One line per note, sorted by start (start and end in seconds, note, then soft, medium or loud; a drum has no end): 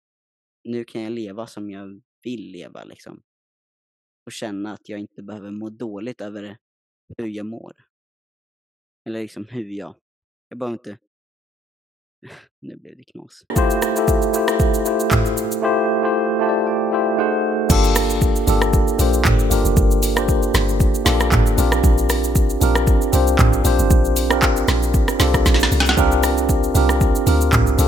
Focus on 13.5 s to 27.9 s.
13.55 13.87 A3 loud
13.55 13.88 E4 loud
13.55 13.88 F4 loud
13.55 13.88 G4 loud
13.55 13.89 C5 loud
13.55 kick loud
13.55 shaker medium
13.70 shaker medium
13.82 cross-stick medium
13.82 shaker loud
13.95 14.26 A3 medium
13.95 14.27 E4 medium
13.95 14.27 F4 medium
13.95 14.27 G4 medium
13.95 14.28 A4 loud
13.95 shaker medium
14.08 kick medium
14.08 shaker medium
14.22 shaker soft
14.33 14.76 A3 medium
14.33 14.76 E4 medium
14.33 14.76 F4 medium
14.33 14.77 G4 medium
14.33 14.77 C5 medium
14.33 shaker medium
14.48 cross-stick loud
14.48 shaker medium
14.60 kick loud
14.60 shaker medium
14.74 shaker medium
14.84 15.48 A3 medium
14.84 15.48 E4 medium
14.84 15.49 F4 medium
14.84 15.49 G4 medium
14.84 15.50 C5 medium
14.84 shaker medium
15.00 shaker medium
15.11 kick loud
15.11 clap medium
15.11 mid tom medium
15.11 shaker medium
15.26 shaker medium
15.37 shaker loud
15.52 shaker medium
15.62 15.94 A3 loud
15.62 15.94 E4 loud
15.62 15.95 F4 loud
15.62 15.95 G4 loud
15.62 15.96 C5 loud
16.02 16.33 A3 medium
16.02 16.34 E4 medium
16.02 16.34 F4 medium
16.02 16.34 G4 medium
16.02 16.35 C5 loud
16.40 16.83 A3 medium
16.40 16.83 E4 medium
16.40 16.83 F4 medium
16.40 16.84 G4 medium
16.40 16.48 C5 medium
16.40 16.65 A5 medium
16.49 16.87 D5 medium
16.67 16.91 G5 medium
16.91 17.16 A3 medium
16.91 17.18 E4 medium
16.91 17.18 F4 medium
16.91 17.19 G4 medium
16.91 17.19 C5 medium
16.91 17.17 E5 medium
17.17 17.60 A3 medium
17.17 17.60 D#4 medium
17.17 17.61 F#4 medium
17.17 17.61 G#4 medium
17.17 17.62 C5 loud
17.17 17.67 F#5 medium
17.69 18.44 G1 loud
17.69 18.32 A#3 loud
17.69 18.33 D4 loud
17.69 18.33 F4 loud
17.69 18.34 G4 loud
17.69 18.34 A4 loud
17.69 kick loud
17.69 crash loud
17.69 shaker medium
17.84 shaker medium
17.96 cross-stick medium
17.96 open hi-hat medium
17.96 shaker loud
18.10 shaker medium
18.22 kick medium
18.22 shaker medium
18.36 shaker medium
18.46 18.84 G1 loud
18.46 18.89 A#3 medium
18.46 18.90 D4 medium
18.46 18.90 F4 medium
18.46 18.91 G4 medium
18.46 18.91 A4 medium
18.46 open hi-hat soft
18.46 shaker medium
18.62 cross-stick loud
18.62 shaker medium
18.73 kick loud
18.73 shaker medium
18.88 shaker medium
18.98 19.23 A#1 medium
18.98 19.41 A#3 medium
18.98 19.42 D4 medium
18.98 19.42 F4 medium
18.98 19.42 G4 medium
18.98 19.43 C5 medium
18.98 open hi-hat medium
18.98 shaker medium
19.14 shaker medium
19.25 19.49 G1 loud
19.25 kick loud
19.25 clap medium
19.25 mid tom medium
19.25 shaker medium
19.39 shaker medium
19.50 19.64 G1 medium
19.50 20.02 A#3 medium
19.50 20.03 D4 medium
19.50 20.03 F4 medium
19.50 20.03 G4 medium
19.50 20.04 A#4 medium
19.50 open hi-hat medium
19.50 shaker medium
19.65 19.76 F1 medium
19.65 shaker medium
19.77 20.51 G1 loud
19.77 kick loud
19.77 shaker medium
19.91 shaker medium
20.03 open hi-hat medium
20.03 shaker loud
20.16 20.88 A#3 medium
20.16 20.89 D4 medium
20.16 20.89 F4 medium
20.16 20.89 G4 medium
20.16 20.90 C5 medium
20.16 cross-stick loud
20.16 shaker medium
20.29 kick loud
20.29 shaker medium
20.43 shaker soft
20.54 20.91 G1 loud
20.54 cross-stick medium
20.54 snare medium
20.54 open hi-hat soft
20.54 shaker medium
20.69 shaker medium
20.80 kick loud
20.80 shaker medium
20.95 shaker medium
21.05 21.30 A#1 loud
21.05 21.57 A#3 medium
21.05 21.56 D4 medium
21.05 21.57 F4 medium
21.05 21.58 G4 medium
21.05 21.59 A4 loud
21.05 snare medium
21.05 open hi-hat medium
21.05 shaker medium
21.20 cross-stick loud
21.20 shaker medium
21.32 21.56 G1 loud
21.32 kick loud
21.32 clap medium
21.32 mid tom medium
21.32 shaker medium
21.46 shaker medium
21.57 21.82 A#1 loud
21.57 22.41 C4 medium
21.57 22.41 D4 medium
21.57 22.41 F4 medium
21.57 22.42 G4 medium
21.57 22.42 A#4 loud
21.57 open hi-hat medium
21.57 shaker loud
21.72 cross-stick loud
21.72 shaker medium
21.84 22.57 A#1 loud
21.84 kick loud
21.84 shaker medium
21.98 shaker medium
22.10 cross-stick medium
22.10 open hi-hat medium
22.10 shaker loud
22.24 shaker medium
22.36 kick loud
22.36 shaker medium
22.50 shaker soft
22.60 22.98 A#1 loud
22.60 23.03 C4 medium
22.60 23.04 D4 medium
22.60 23.04 F4 medium
22.60 23.04 G4 medium
22.60 23.05 A#4 loud
22.60 open hi-hat soft
22.60 shaker medium
22.75 cross-stick loud
22.75 shaker medium
22.87 kick loud
22.87 shaker medium
23.02 shaker medium
23.12 23.37 C2 medium
23.12 23.55 C4 medium
23.12 23.55 D4 medium
23.12 23.56 F4 medium
23.12 23.56 G4 medium
23.12 23.56 C5 medium
23.12 open hi-hat medium
23.12 shaker medium
23.27 shaker medium
23.39 23.63 A#1 medium
23.39 kick loud
23.39 clap medium
23.39 mid tom medium
23.39 shaker medium
23.53 shaker medium
23.64 23.78 A#1 medium
23.64 24.16 C4 medium
23.64 24.16 D4 medium
23.64 24.17 F4 medium
23.64 24.17 G4 medium
23.64 24.17 C5 loud
23.64 open hi-hat medium
23.64 shaker medium
23.79 23.90 G1 medium
23.79 shaker medium
23.91 24.64 A#1 loud
23.91 kick loud
23.91 shaker medium
24.05 shaker medium
24.16 open hi-hat medium
24.16 shaker loud
24.30 25.02 C4 medium
24.30 25.02 D4 medium
24.30 25.03 F4 medium
24.30 25.03 G4 medium
24.30 25.04 A#4 medium
24.30 cross-stick loud
24.30 shaker medium
24.42 kick loud
24.42 clap loud
24.42 shaker medium
24.57 shaker medium
24.68 25.05 A#1 loud
24.68 cross-stick medium
24.68 snare medium
24.68 open hi-hat soft
24.68 shaker medium
24.83 shaker medium
24.94 kick loud
24.94 shaker medium
25.08 cross-stick loud
25.08 shaker medium
25.19 25.44 C2 medium
25.19 25.82 C4 medium
25.19 25.83 D4 medium
25.19 25.83 F4 medium
25.19 25.84 G4 medium
25.19 25.84 A4 loud
25.19 snare medium
25.19 open hi-hat medium
25.19 shaker medium
25.34 kick loud
25.34 cross-stick loud
25.34 shaker medium
25.46 25.70 A#1 loud
25.46 kick loud
25.46 snare medium
25.46 shaker medium
25.54 snare medium
25.60 snare medium
25.60 shaker medium
25.72 25.95 C2 medium
25.72 open hi-hat medium
25.72 shaker loud
25.80 snare loud
25.86 snare loud
25.86 shaker medium
25.96 26.71 C2 loud
25.96 26.60 C4 loud
25.96 26.60 D4 loud
25.96 26.61 F4 loud
25.96 26.61 G4 loud
25.96 26.62 A#4 loud
25.96 kick loud
25.96 shaker medium
26.12 shaker medium
26.23 cross-stick medium
26.23 open hi-hat medium
26.23 shaker loud
26.38 shaker medium
26.49 kick loud
26.49 shaker medium
26.63 shaker soft
26.74 27.12 C2 loud
26.74 27.17 C4 medium
26.74 27.17 D4 medium
26.74 27.18 F4 medium
26.74 27.18 G4 medium
26.74 27.18 A#4 medium
26.74 open hi-hat soft
26.74 shaker medium
26.89 cross-stick medium
26.89 shaker medium
27.01 kick loud
27.01 shaker medium
27.15 shaker medium
27.26 27.50 D2 medium
27.26 27.69 C4 medium
27.26 27.69 D4 medium
27.26 27.69 F4 medium
27.26 27.70 G4 medium
27.26 27.70 A#4 medium
27.26 open hi-hat medium
27.26 shaker medium
27.41 shaker medium
27.53 27.76 C2 medium
27.53 kick medium
27.53 clap medium
27.53 mid tom medium
27.53 shaker medium
27.67 shaker medium
27.77 27.88 C2 medium
27.77 27.88 C4 medium
27.77 27.88 D4 medium
27.77 27.88 F4 medium
27.77 27.88 G4 medium
27.77 27.88 A4 loud
27.77 open hi-hat medium
27.77 shaker medium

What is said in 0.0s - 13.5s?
nu kan jag leva som jag vill leva liksom. Och känna att jag inte behöver må dåligt över hur jag mår. Eller liksom hur jag, jag behöver inte, nu blev det knas.